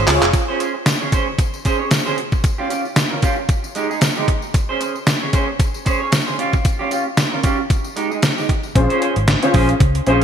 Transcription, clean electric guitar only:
0.07 muted clean electric guitar stroke
0.22 muted clean electric guitar stroke
0.34 muted clean electric guitar stroke
0.48 C#4 G#4 C5
0.60 C#4 G#4 C5
0.75 muted clean electric guitar stroke
0.86 muted clean electric guitar stroke
1.01 C#4 G#4 C#5
1.13 C#4 G#4 C5
1.28 muted clean electric guitar stroke
1.39 muted clean electric guitar stroke
1.54 muted clean electric guitar stroke
1.65 C#4 G#4 C5
1.79 C#4 G#4 C#5
2.06 C#4 G#4 C5
2.18 muted clean electric guitar stroke
2.32 muted clean electric guitar stroke
2.44 muted clean electric guitar stroke
2.58 C#4 F4 G4
2.70 C#4 F4 G4
2.85 muted clean electric guitar stroke
2.96 muted clean electric guitar stroke
3.11 C#4 F4 A#4
3.22 C#4 F4 G4
3.37 muted clean electric guitar stroke
3.49 muted clean electric guitar stroke
3.64 muted clean electric guitar stroke
3.75 G#3 D#4 G4
3.90 G#3 D#4 G#4
4.02 muted clean electric guitar stroke
4.17 G#3 D#4 G4
4.29 muted clean electric guitar stroke
4.43 muted clean electric guitar stroke
4.55 muted clean electric guitar stroke
4.69 C#4 G#4 C5
4.81 C#4 G#4 C5
4.96 muted clean electric guitar stroke
5.22 C#4 G#4 C#5
5.33 C#4 G#4 C5
5.48 muted clean electric guitar stroke
5.59 muted clean electric guitar stroke
5.75 muted clean electric guitar stroke
5.85 C#4 G#4 C5
6.00 C#4 G#4 C#5
6.12 muted clean electric guitar stroke
6.27 C#4 G#4 C5
6.38 C#4 F4 G4
6.53 muted clean electric guitar stroke
6.65 muted clean electric guitar stroke
6.79 C#4 F4 G4
6.91 C#4 F4 G4
7.05 muted clean electric guitar stroke
7.17 muted clean electric guitar stroke
7.32 C#4 F4 A#4
7.43 C#4 F4 G4
7.59 muted clean electric guitar stroke
7.70 muted clean electric guitar stroke
7.85 muted clean electric guitar stroke
7.96 G#3 D#4 G4
8.11 G#3 D#4 G#4
8.23 muted clean electric guitar stroke
8.37 G#3 D#4 G4
8.49 muted clean electric guitar stroke
8.64 muted clean electric guitar stroke
8.75 muted clean electric guitar stroke
8.90 C#4 G#4 C5
9.01 C#4 G#4 C5
9.16 muted clean electric guitar stroke
9.28 muted clean electric guitar stroke
9.43 C#4 G#4 C#5
9.54 C#4 G#4 C5
9.69 muted clean electric guitar stroke
9.80 muted clean electric guitar stroke
9.95 muted clean electric guitar stroke
10.07 C#4 G#4 C5

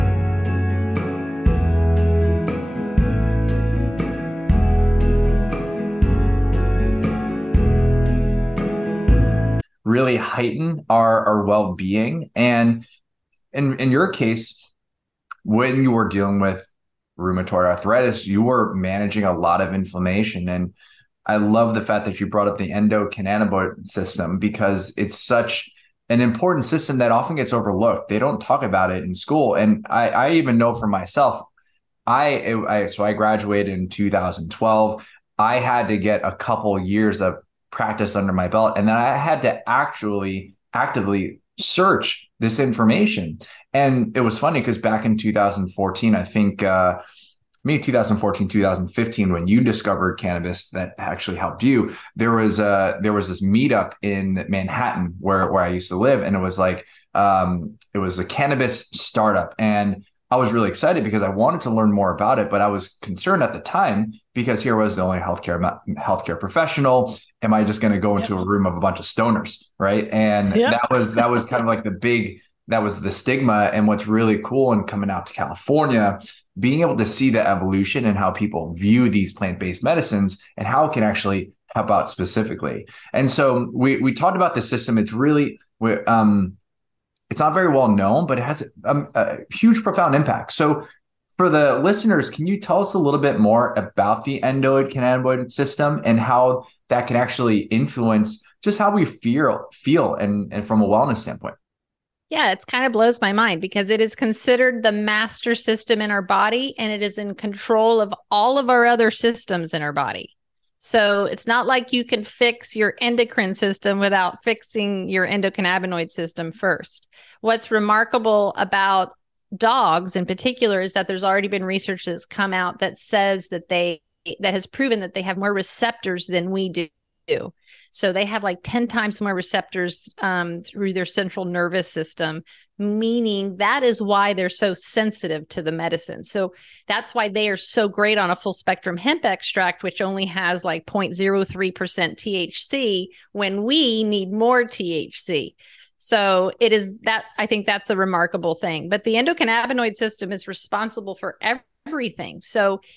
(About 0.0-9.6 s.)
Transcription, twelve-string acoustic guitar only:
Already playing: F#2 C#3 E3 A3 C#4 F#4
0.45 E3 A3 C#4 F#4
0.69 E3 A3 C#4 F#4
0.95 E3 A3 C#4
0.99 F#4
1.45 E2 B2 E3 G#3 B3 E4
1.96 E3 G#3 B3 E4
2.21 E3 G#3 B3 E4
2.48 E3 G#3 B3 E4
2.74 E3 G#3 B3 E4
2.98 A2 E3 B3 C#4 E4
3.48 E3 B3 C#4 E4
3.73 B3 C#4 E4
3.97 E3 B3 C#4 E4
4.49 E2 B2 E3 G#3 B3 E4
4.99 E3 G#3 B3 E4
5.24 E3 G#3 B3 E4
5.49 E3 G#3 B3 E4
5.76 E3 G#3 B3 E4
6.01 F#2 C#3 E3 A3 C#4 F#4
6.52 E3 A3 C#4 F#4
6.78 E3 A3 C#4 F#4
7.04 E3 A3 C#4 F#4
7.28 E3 A3 C#4 F#4
7.54 E2 B2 E3 G#3 B3 E4
8.06 E3 G#3 B3 E4
8.57 E3 G#3 B3 E4
8.83 E3 G#3 B3 E4
9.09 A2 E3 B3 C#4 E4

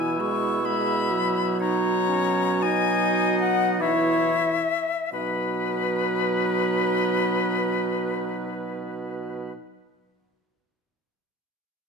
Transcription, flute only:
Already playing: G#5
0.20 C#6
0.65 B5
1.60 A#5
2.62 G#5
3.40 F#5
3.80 E5
5.13 B4

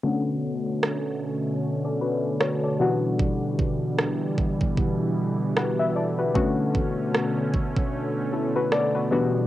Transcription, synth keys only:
0.03 D3 A3 B3 C#4 F#4
1.85 A4 D5
2.01 F#4 B4
2.40 F#4 C#5
2.63 A4 D5
2.79 B2 E3 G3 B3 D4 F#4
5.56 F#4 B4
5.79 B4 E5
5.96 A4 D5
6.19 F#4 B4
6.34 D3 A3 B3 C#4 F#4
8.33 E4 A4
8.56 F#4 B4
8.72 A4 D5
8.95 F#4 B4
9.11 B2 E3 G3 B3 D4 F#4

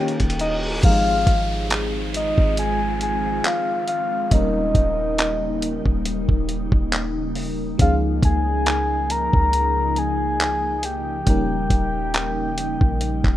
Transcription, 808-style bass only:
0.20 D#1
0.84 G#1
1.27 G#1
2.38 G#1
4.31 D#1
4.75 D#1
5.86 D#1
6.29 D#1
6.72 D#1
7.79 C#2
8.23 C#2
9.33 C#2
11.27 D#1
11.70 D#1
12.81 A#1
13.24 D#1

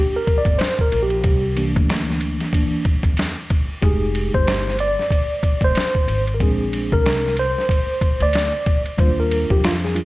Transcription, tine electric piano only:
Already playing: G4
0.16 A#4
0.38 D5
0.58 C5
0.81 A#4
1.02 G4
1.56 E3 A#3 D4
2.55 E3 A#3 D4
3.82 G#3 D#4 G4 G#4
4.34 C5
4.81 D5
5.64 C5
6.34 A#4
6.40 G#3 C4 D4 G#4
6.93 A#4
7.39 C5
8.22 D5
8.98 G3 D4 F4 C5
9.20 A#4
9.51 G4
9.65 F4
9.84 G#4
9.95 G3 D4 F4

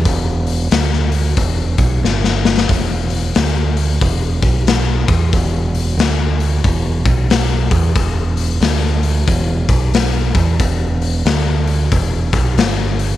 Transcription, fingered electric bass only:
0.05 E1
0.72 D2
1.37 E1
1.78 B1
2.03 G1
2.70 E1
3.36 D2
4.02 E1
4.43 B1
5.09 E2
5.33 E1
5.97 D2
6.65 E1
7.06 B1
7.71 E2
7.95 E1
8.61 D2
9.28 E1
9.69 B1
10.35 E2
10.60 E1
11.25 D2
11.92 E1
12.33 B1
12.57 G1

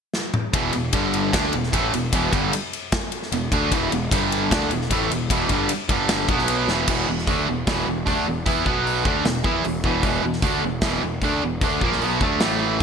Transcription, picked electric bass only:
0.53 E1
0.74 E1
0.93 G1
1.34 D2
1.53 E1
1.73 A1
1.93 E1
2.13 E1
2.32 G1
3.32 E1
3.52 D2
3.72 E1
3.91 E1
4.11 G1
4.51 D2
4.70 E1
4.91 A1
5.10 E1
5.30 E1
5.50 G1
5.89 G1
6.28 B1
6.68 E1
6.88 E1
7.07 E1
7.27 D2
7.47 E1
7.67 E1
7.87 E1
8.07 D2
8.27 E1
8.46 E2
8.66 B1
9.05 D2
9.25 E1
9.44 E2
9.65 E1
9.83 E1
10.03 E1
10.24 E1
10.42 D2
10.63 E1
10.82 E1
11.02 E1
11.21 D2
11.42 E1
11.62 D2
11.81 A#1
12.02 B1
12.21 D2
12.41 A1

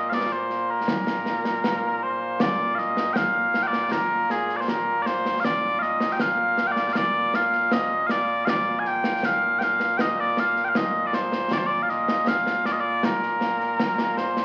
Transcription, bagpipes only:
Already playing: A#2 A#3 F4
0.10 D5 F5
0.33 C5
0.70 A#4
2.03 C5
2.41 D5
2.75 D#5 F5
3.13 F5 G5
3.63 G5
3.67 D5
3.92 A#4
4.31 G#4
4.57 D5
4.61 C5
4.69 A#4
5.02 D5
5.07 C5
5.40 F5
5.44 D5
5.79 D#5 F5
6.12 G5
6.21 F5
6.67 G5
6.72 D5
6.93 F5
6.97 D5
7.35 F5
7.73 D#5
8.07 D5 F5
8.45 F5
8.49 D5
8.79 G#5
8.87 G5
9.25 F5
9.59 G5
9.63 F5
9.98 D#5 G5
10.20 D5
10.40 F5
10.65 G5
10.69 F5
10.77 D#5
11.07 D5
11.15 C5
11.53 D5
11.58 C5
11.67 D5
11.82 F5
11.90 D#5
12.28 F5
12.66 D5
12.72 D#5
12.80 D5
13.05 A#4
14.17 C5

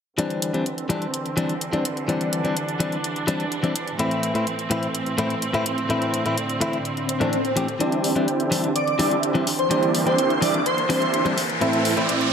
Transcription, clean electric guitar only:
0.18 E3 G3 C4 D4
0.54 E3 G3 C4 D4
0.89 E3 G3 C4 D4
1.37 E3 G3 C4 D4
1.73 E3 G3 C4 D4
2.08 E3 G3 C4 D4
2.44 E3 G3 C4 D4
2.80 E3 G3 C4 D4
3.27 E3 G3 C4 D4
3.63 E3 G3 C4 D4
3.99 A2 E3 A3 C4 E4
4.34 A2 E3 A3 C4 E4
4.70 A2 E3 A3 C4 E4
5.18 A2 E3 A3 C4 E4
5.53 A2 E3 A3 C4 E4
5.89 A2 E3 A3 C4 E4
6.25 A2 E3 A3 C4 E4
6.61 A2 E3 A3 C4 E4
7.20 A2 E3 A3 C4 D4
7.56 E3 A3 C4 G4
7.79 E3 G3 C4 D4
8.15 E3 G3 C4 D4
8.51 E3 G3 C4 D4
8.99 E3 G3 C4 D4
9.34 E3 G3 C4 D4
9.70 E3 G3 C4 D4
10.06 E3 G3 C4 D4
10.41 E3 G3 C4 D4
10.89 E3 G3 C4 D4
11.25 E3 G3 C4 D4
11.61 A2 E3 A3 C4 E4
11.96 A2 E3 A3 C4 E4

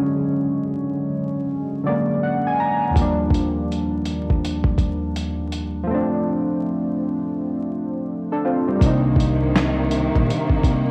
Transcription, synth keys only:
Already playing: D3 F#3 G#3 C#4
1.84 D3 F#3 G#3 D5
1.89 A#3
2.23 F#5
2.47 G#5
2.60 A#5
2.91 D#2 F3
2.96 G3 A#3
3.01 D4
5.83 F3 A3
5.91 C4 D4
8.32 D4 A4
8.45 C4 F4
8.68 G3 C4
8.76 G3 A#3
8.83 D4 D#4

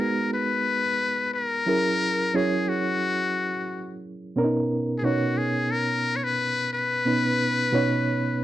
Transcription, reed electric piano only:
Already playing: G#3 B3 D#4 F#4 G#4 A#4 B4
1.66 F#3 C#4 E4 G#4 A#4
2.34 F#3 C#4 E4 G#4 C#5
4.36 B2 B3 C#4 D4 A#4
4.44 D#4
5.03 B2 B3 C#4 D#4 C#5
7.05 B2 B3 C#4 D#4 B4
7.72 B2 B3 C#4 D#4 C#5

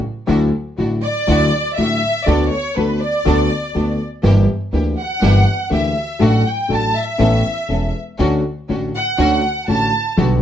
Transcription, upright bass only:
0.29 D2
0.79 A1
1.28 D2
1.78 A1
2.28 D2
2.77 D2
3.26 D2
3.75 D2
4.24 G1
4.73 D2
5.22 G1
5.71 D2
6.20 A1
6.70 A1
7.19 A1
7.69 E1
8.19 D2
8.69 A1
9.18 D2
9.68 A1
10.18 B1

